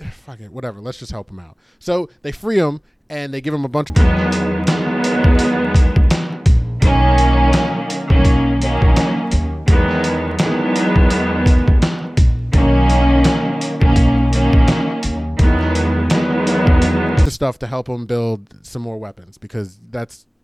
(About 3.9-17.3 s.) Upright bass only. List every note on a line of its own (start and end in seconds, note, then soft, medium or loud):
3.97 4.64 E2 loud
5.24 5.91 E2 medium
5.96 6.10 D#2 medium
6.46 6.79 A#1 medium
6.82 7.50 B1 loud
8.10 8.77 B1 medium
8.82 8.96 A#1 medium
9.33 9.65 D#2 medium
9.68 10.35 E2 loud
10.96 11.63 E2 medium
11.68 11.82 D#2 medium
12.18 12.50 A#1 medium
12.54 13.21 B1 loud
13.82 14.49 B1 medium
14.54 14.67 A#1 medium
15.04 15.36 D#2 medium
15.39 16.07 E2 loud
16.67 17.26 E2 medium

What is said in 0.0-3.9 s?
fuck it, whatever. Let's just help him out." So they free him, and they give him a bunch